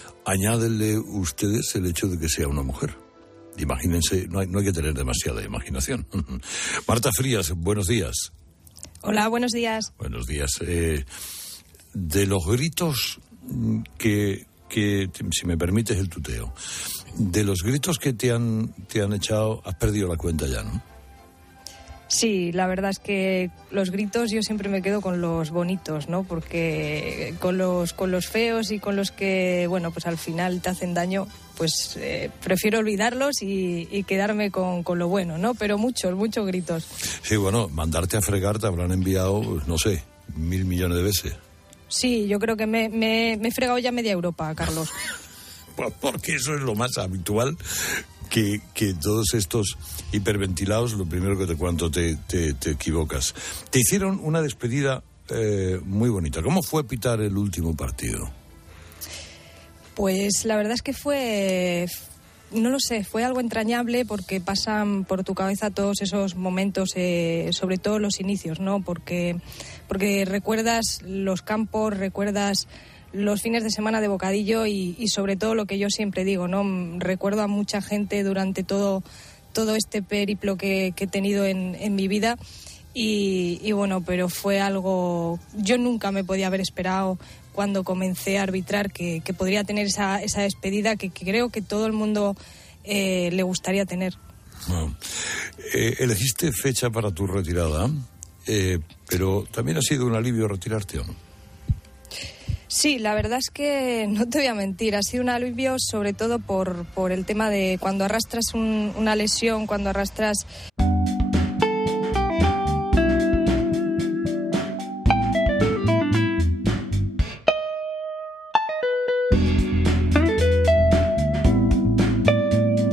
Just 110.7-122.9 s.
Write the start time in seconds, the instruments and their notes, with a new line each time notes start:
110.78 fingered electric bass E2, tine electric piano G3 B3 D4 F#5, kick, closed hi-hat
111.06 closed hi-hat
111.20 kick
111.33 fingered electric bass E2, snare, closed hi-hat
111.47 muted fingered electric bass stroke
111.59 fingered electric bass E3, clean electric guitar A4, closed hi-hat
111.86 fingered electric bass E3, closed hi-hat
112.02 snare
112.12 fingered electric bass B1, clean electric guitar G4, closed hi-hat
112.30 clean electric guitar E4
112.38 fingered electric bass E2, snare, closed hi-hat
112.44 clean electric guitar G4
112.52 muted fingered electric bass stroke
112.65 fingered electric bass D2, closed hi-hat
112.92 fingered electric bass B1, tine electric piano G3 B3 D4 F#4, kick, closed hi-hat
112.97 clean electric guitar E4
113.08 snare
113.20 closed hi-hat
113.33 kick
113.46 fingered electric bass B1, snare, closed hi-hat
113.72 fingered electric bass E3, closed hi-hat
113.98 fingered electric bass E3, closed hi-hat
114.25 fingered electric bass E3, tine electric piano D5, closed hi-hat
114.52 tine electric piano E5, snare, closed hi-hat
114.79 tine electric piano G5, closed hi-hat
115.06 fingered electric bass A1, tine electric piano G3 B3 C4 E4, kick, closed hi-hat
115.10 clean electric guitar G5
115.21 snare
115.33 clean electric guitar E5, closed hi-hat
115.46 clean electric guitar D5, kick
115.59 fingered electric bass A1, clean electric guitar A4, snare, closed hi-hat
115.76 clean electric guitar G4
115.84 fingered electric bass A2, closed hi-hat
115.88 clean electric guitar E4
116.01 clean electric guitar D4
116.11 fingered electric bass A2, clean electric guitar E4, closed hi-hat
116.38 fingered electric bass E2, closed hi-hat
116.64 fingered electric bass A1, snare, closed hi-hat
116.91 fingered electric bass G1, closed hi-hat
117.19 kick, crash
117.48 clean electric guitar D#5
118.55 clean electric guitar A5
118.69 clean electric guitar D#5
118.83 clean electric guitar B4
119.08 clean electric guitar B4
119.31 fingered electric bass E1, tine electric piano G3 B3 D4 F#4, kick, crash
119.46 closed hi-hat
119.58 kick, closed hi-hat
119.72 fingered electric bass E1
119.85 snare, closed hi-hat
120.11 fingered electric bass E2, closed hi-hat
120.16 clean electric guitar E4
120.26 clean electric guitar A4, closed hi-hat
120.38 fingered electric bass E2, clean electric guitar B4, closed hi-hat
120.52 closed hi-hat
120.65 clean electric guitar E5, closed hi-hat
120.78 fingered electric bass E1
120.91 snare, closed hi-hat
121.17 fingered electric bass D2, closed hi-hat
121.33 snare
121.44 fingered electric bass A1, tine electric piano G3 B3 C4 E4, kick, closed hi-hat
121.71 kick, closed hi-hat
121.85 fingered electric bass A1
121.98 snare, closed hi-hat
122.25 fingered electric bass A2, clean electric guitar D5, closed hi-hat
122.51 fingered electric bass A2, closed hi-hat
122.77 tine electric piano G3 B3 C4 E4, closed hi-hat